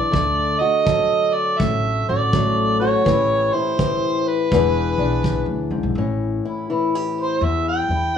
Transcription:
Already playing: E2 E3 D5
0.12 D2 D3 A3, kick
0.59 F#4 D#5
0.85 F#3 A4, kick
1.33 D5
1.59 A1 A2 E5, kick
2.09 A1 F#4 D5
2.33 F#3 A3, kick
2.80 F#4 C#5
3.05 A1 A2 E3 C#4 E4 G4, kick
3.53 E4 C5
3.79 E3 G4, kick
4.27 B4
4.51 E1 E2 E3 B3 D4 G#4, kick
4.98 B1 D4
5.23 F#2, kick
5.46 D2
5.71 C#2 G#2
5.83 B1
5.95 A1 A2 C#4
6.45 E4
6.70 E3 E4
6.95 G4
7.21 C5
7.41 E2 E5
7.68 G5
7.89 E2 E4

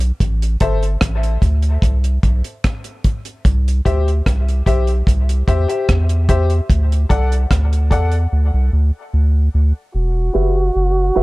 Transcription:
Already playing: B1
0.00 closed hi-hat
0.20 A1, kick, closed hi-hat
0.42 closed hi-hat
0.60 G1 A4 C5 E5, kick, closed hi-hat
0.83 closed hi-hat
1.01 A1, kick, cross-stick, closed hi-hat
1.23 closed hi-hat
1.42 D2, kick, closed hi-hat
1.62 closed hi-hat
1.82 C2, kick, closed hi-hat
2.04 closed hi-hat
2.23 B1, kick, closed hi-hat
2.44 closed hi-hat
2.64 kick, cross-stick, closed hi-hat
2.84 closed hi-hat
3.04 kick, closed hi-hat
3.25 closed hi-hat
3.45 C2, kick, closed hi-hat
3.68 closed hi-hat
3.85 D2 G4 C5 E5, kick, closed hi-hat
4.08 closed hi-hat
4.26 C2, kick, cross-stick, closed hi-hat
4.49 closed hi-hat
4.66 B1 G4 C5 E5, kick, closed hi-hat
4.87 closed hi-hat
5.07 C2, kick, closed hi-hat
5.29 closed hi-hat
5.47 E2 G4 C5 E5, kick, closed hi-hat
5.68 G4 C5 E5, closed hi-hat
5.89 E2, kick, cross-stick, closed hi-hat
6.09 closed hi-hat
6.29 G4 C5 E5, kick, closed hi-hat
6.50 closed hi-hat
6.70 D2, kick, closed hi-hat
6.92 closed hi-hat
7.09 C2 A4 D5 F#5, kick, closed hi-hat
7.32 closed hi-hat
7.51 D2, kick, cross-stick, closed hi-hat
7.73 closed hi-hat
7.90 E2 A4 D5 F#5, kick, closed hi-hat
8.12 closed hi-hat
8.32 D2
8.54 C2
8.73 D2
9.13 D2
9.54 D2
9.95 E1 F#4
10.33 F#1 G4 B4 E5
10.76 F#1
11.15 E1 G4 B4 E5

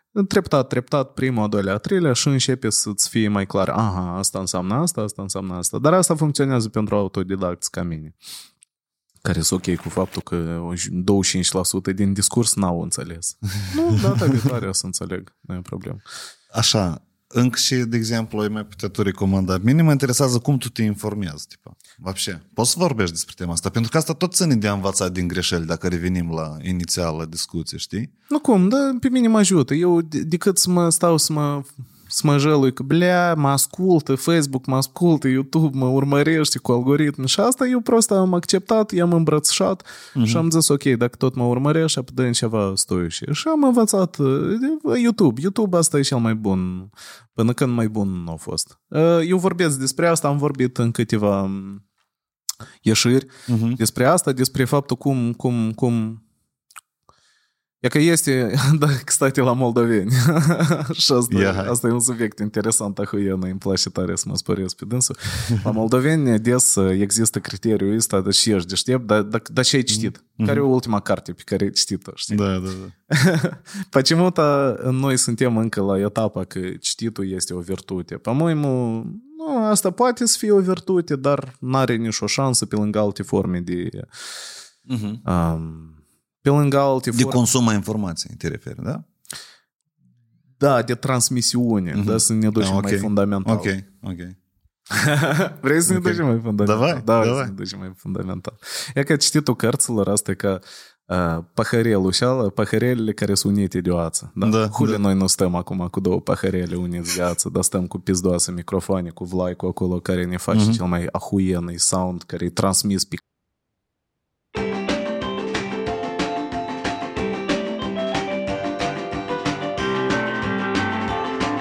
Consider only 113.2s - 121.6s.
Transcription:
114.55 C3 G3 C4 E4 G4 A4, kick, snare
114.71 C3 G3 C4 E4 G4, snare
114.88 C3 G3 A3 C4 E4 G4 D5, kick, snare, hi-hat pedal
115.05 C3 A3 C4 E4 G4, snare
115.21 C3 G3 C4 E4 G4 C5, kick, snare
115.37 C3 G3 C4 E4 G4 A4, snare
115.47 snare
115.53 C3 G3 C4 E4 G4, kick, snare, hi-hat pedal
115.70 C3 G3 C4 E4 G4 A4, snare
115.86 F2 C3 F3 C4 F4 A4, kick, snare
116.03 F2 C3 C4 F4 A4, snare
116.19 F2 D3 F3 C4 F4 A4, kick, snare, hi-hat pedal
116.36 F2 D3 C4 F4 A4, snare
116.52 F2 C3 F3 C4 F4 A4, kick, snare
116.68 F2 C3 C4 F4 A4, snare
116.77 snare
116.84 F2 C3 F3 C4 F4 A4, kick, snare, hi-hat pedal
117.01 F2 C3 C4 F4 A4, snare
117.16 C3 G3 C4 E4 G4 A4, kick, snare
117.32 C3 G3 C4 E4 G4, snare
117.48 C3 G3 A3 C4 E4 G4 D5, kick, snare, hi-hat pedal
117.65 C3 A3 C4 E4 G4, snare
117.79 C3 G3 C4 C5, kick, snare
117.84 E4 G4
117.96 C3 G3 E4 G4 E5, snare
118.01 C4
118.07 snare
118.12 C3 G3 C4 G5, kick, snare, hi-hat pedal
118.16 E4 G4
118.28 C3 G3 E4 G4 D5, snare
118.33 C4
118.47 G2 D3 F3 B3 F4 G4, kick, snare
118.64 G2 D3 F3 B3 F4 G4, snare
118.79 G2 D3 E3 F3 B3 F4 G4, kick, snare, hi-hat pedal
118.95 G2 E3 F3 B3 F4 G4, snare
119.11 G2 D3 F3 B3 F4 G4, kick, snare
119.28 G2 D3 F3 B3 F4 G4 B4, snare
119.38 snare
119.45 G2 D3 F3 B3 F4 G4, kick, snare, hi-hat pedal
119.60 G2 D3 F3 B3 F4 G4 D5, snare
119.77 C3 G3 C4 E4 G4 C5, kick, snare, crash
119.94 C3 G3 C4 E4 G4, snare
120.09 B2 C3 G3 A3 C4 E4 G4 D5, kick, snare, hi-hat pedal
120.26 C3 A3 C4 E4 G4 C5, snare
120.34 snare
120.42 A2 C3 G3 C4 E4 G4 A4, kick, snare
120.58 C3 G3 C4 E4 G4, snare
120.75 G2 C3 G3 A3 C4 E4 G4, kick, snare, hi-hat pedal
120.90 C3 A3 C4 E4 G4, snare
121.00 snare
121.08 F2 C3 F3 C4 F4 A4, kick, snare
121.24 F2 C3 C4 F4 A4, snare
121.33 snare
121.40 F2 A2 D3 F3 C4 F4 A4, kick, snare, hi-hat pedal
121.57 F2 A4, snare

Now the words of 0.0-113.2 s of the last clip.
treptat, treptat, prima, a doilea, a treilea și începe să-ți fie mai clar, aha, asta înseamnă asta, asta înseamnă asta. Dar asta funcționează pentru autodidacți ca mine care sunt ok cu faptul că 25% din discurs n-au înțeles. Nu, data viitoare o să înțeleg, nu e problemă. Așa, încă și, de exemplu, ai mai putea tu recomanda. Mine mă interesează cum tu te informezi, tipa. Вообще. Poți să vorbești despre tema asta? Pentru că asta tot ține de a învăța din greșeli dacă revenim la inițială discuție, știi? Nu cum, da, pe mine mă ajută. Eu, de- decât să mă stau să mă să mă jălui că, blea, mă ascultă Facebook, mă ascultă YouTube, mă urmărește cu algoritmi și asta eu prost am acceptat, i-am îmbrățișat uh-huh. și am zis, ok, dacă tot mă urmărești, apoi dă ceva stoișe. Și am învățat uh, YouTube. YouTube asta e cel mai bun, până când mai bun nu a fost. Uh, Eu vorbesc despre asta, am vorbit în câteva um, ieșiri Uh-huh. despre asta, despre faptul cum, cum, cum E că este, da, kстати, la moldoveni. și asta, Ia. asta e un subiect interesant, ahuienă, îmi place tare să mă spăresc pe dânsul. La moldoveni des există criteriul ăsta, dar și ești deștept, dar, dar, dar și ai citit. Care e ultima carte pe care ai citit-o, știi? Da, da, da. Почему-то noi suntem încă la etapa că cititul este o virtute. По-моему, nu, asta poate să fie o virtute, dar n-are nicio șansă pe lângă alte forme de... Uh-huh. Um, pe lângă alte De forme... consum a informației, te referi, da? Da, de transmisiune, Mhm. da, să ne ducem Ah, ok. mai fundamental. Ok, ok. Vrei să ne Ok. ducem mai fundamental? Давай, da, давай. să ne ducem mai fundamental. E că cititul cărților asta e ca paharel ușeală, paharelele care sunt unite de oață. Da? da Hule da. noi nu stăm acum cu două paharele uniți de oață, dar stăm cu pizdoase microfoane, cu vlaicul acolo care ne face uh-huh. cel mai ahuienei sound, care e transmis pe